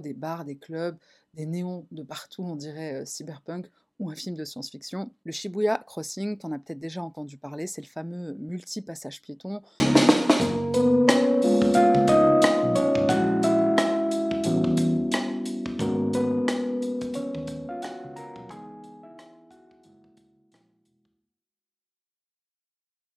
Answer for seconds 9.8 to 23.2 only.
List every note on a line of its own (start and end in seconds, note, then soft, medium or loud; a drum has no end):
9.80 10.37 B2 medium
9.80 10.37 C#3 medium
9.80 10.41 F3 medium
9.80 10.41 A#3 soft
9.80 10.42 B3 soft
9.80 10.36 D#4 medium
9.80 10.41 D#4 medium
9.80 10.03 F4 medium
9.80 10.37 F4 medium
9.80 10.37 A#4 medium
9.80 10.03 F5 loud
9.95 snare medium
10.09 snare loud
10.30 snare loud
10.40 10.99 F#1 loud
10.40 10.73 A#3 medium
10.40 10.75 A#4 medium
10.40 kick medium
10.40 closed hi-hat medium
10.74 10.91 B3 medium
10.74 10.89 B4 medium
10.74 closed hi-hat medium
11.08 11.72 C#4 medium
11.08 11.77 C#5 medium
11.08 cross-stick loud
11.08 closed hi-hat medium
11.42 12.39 G#3 medium
11.42 12.39 A#3 soft
11.42 11.76 F4 medium
11.42 open hi-hat soft
11.62 kick medium
11.74 12.07 F4 medium
11.74 12.10 F5 medium
11.74 muted fingered electric bass stroke soft
11.74 closed hi-hat medium
11.95 12.24 C#2 medium
11.95 kick medium
12.08 12.73 D#4 medium
12.08 12.78 D#5 medium
12.08 kick medium
12.08 closed hi-hat medium
12.42 muted fingered electric bass stroke soft
12.42 cross-stick loud
12.42 closed hi-hat medium
12.63 12.74 B1 medium
12.75 13.08 C#4 medium
12.75 13.10 C#5 medium
12.75 closed hi-hat medium
12.95 13.08 G#1 medium
12.95 kick medium
13.09 13.68 A#1 medium
13.09 13.57 G#3 medium
13.09 13.57 C#4 soft
13.09 13.45 E4 medium
13.09 13.42 F#4 medium
13.09 13.44 F#5 medium
13.09 kick medium
13.09 closed hi-hat medium
13.43 13.61 E4 medium
13.43 13.59 E5 medium
13.43 closed hi-hat medium
13.78 15.43 E4 medium
13.78 15.42 E5 medium
13.78 cross-stick loud
13.78 closed hi-hat medium
14.11 closed hi-hat medium
14.31 kick medium
14.44 14.63 A1 medium
14.44 15.42 G3 medium
14.44 15.42 B3 soft
14.44 15.42 C#4 soft
14.44 15.43 F#4 medium
14.44 closed hi-hat medium
14.64 14.94 E2 medium
14.64 kick medium
14.77 kick medium
14.77 closed hi-hat medium
15.12 cross-stick loud
15.12 closed hi-hat medium
15.46 closed hi-hat medium
15.66 kick medium
15.79 16.38 G#1 medium
15.79 18.45 G#3 soft
15.79 16.12 A#3 medium
15.79 16.15 B3 soft
15.79 17.15 C#4 soft
15.79 17.83 F#4 medium
15.79 16.15 A#4 medium
15.79 kick medium
15.79 closed hi-hat medium
16.13 17.12 B3 medium
16.13 17.18 B4 medium
16.13 closed hi-hat medium
16.48 cross-stick loud
16.48 closed hi-hat medium
16.82 closed hi-hat medium
17.01 kick medium
17.01 closed hi-hat soft
17.14 17.66 C#4 medium
17.14 17.70 C#5 medium
17.14 muted fingered electric bass stroke soft
17.14 closed hi-hat medium
17.35 17.64 D#2 medium
17.35 kick medium
17.47 kick medium
17.47 closed hi-hat medium
17.69 17.82 F4 medium
17.69 17.82 F5 medium
17.82 18.14 F#4 medium
17.82 18.13 F#5 medium
17.82 muted fingered electric bass stroke soft
17.82 cross-stick medium
17.82 closed hi-hat medium
18.04 18.15 C#2 medium
18.16 18.48 A#4 medium
18.16 18.50 A#5 medium
18.16 closed hi-hat medium
18.36 18.50 B1 medium
18.36 kick medium
18.49 19.08 C#2 medium
18.49 18.97 E3 soft
18.49 18.98 B3 soft
18.49 18.98 D#4 medium
18.49 19.01 G#4 medium
18.49 19.05 G#5 medium
18.49 kick medium
18.49 closed hi-hat medium
18.84 closed hi-hat soft
19.03 19.48 E4 medium
19.03 19.52 E5 medium
19.19 cross-stick medium
19.19 closed hi-hat medium
19.51 20.82 F#4 medium
19.51 20.81 F#5 medium
19.51 kick medium
19.51 closed hi-hat soft
19.71 kick medium
19.83 20.02 F#1 medium
19.83 20.32 G#3 soft
19.83 20.32 A#3 soft
19.83 20.32 E4 medium
19.83 closed hi-hat medium
20.04 20.34 C#2 medium
20.04 kick medium
20.17 kick medium
20.17 closed hi-hat medium
20.52 20.81 A#1 medium
20.52 cross-stick medium
20.52 closed hi-hat medium
20.85 21.03 E1 medium
20.85 closed hi-hat soft
21.05 kick medium